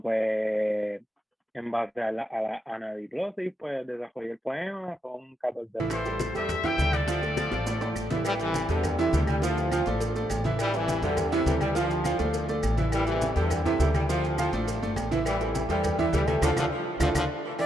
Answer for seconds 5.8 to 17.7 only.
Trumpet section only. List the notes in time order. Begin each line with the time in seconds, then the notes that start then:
5.93 A4 C5
6.36 C5 E5
6.66 E5 G5
6.94 A4 D5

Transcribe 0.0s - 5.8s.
pues en base a la, a la anadiplosis, pues desarrollé el poema, son 14